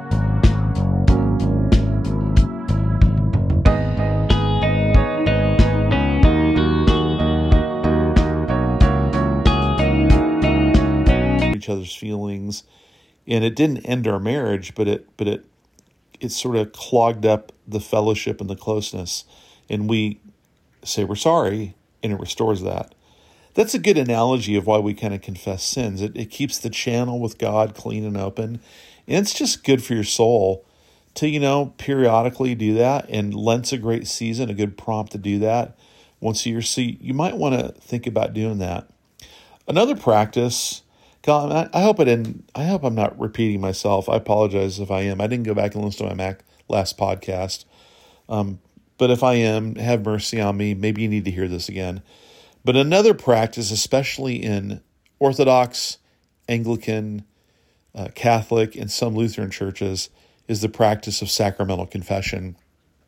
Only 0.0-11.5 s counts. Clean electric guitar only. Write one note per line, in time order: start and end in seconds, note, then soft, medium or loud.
4.30 4.63 G#4 medium
4.63 5.26 D#4 medium
5.27 5.92 D#4 medium
5.92 6.22 C#4 medium
6.25 6.57 D#4 medium
6.58 6.87 F#4 medium
6.88 8.45 F#4 medium
9.47 9.79 G#4 medium
9.79 10.43 D#4 medium
10.44 11.09 D#4 medium
11.09 11.41 C#4 medium
11.42 11.54 D#4 medium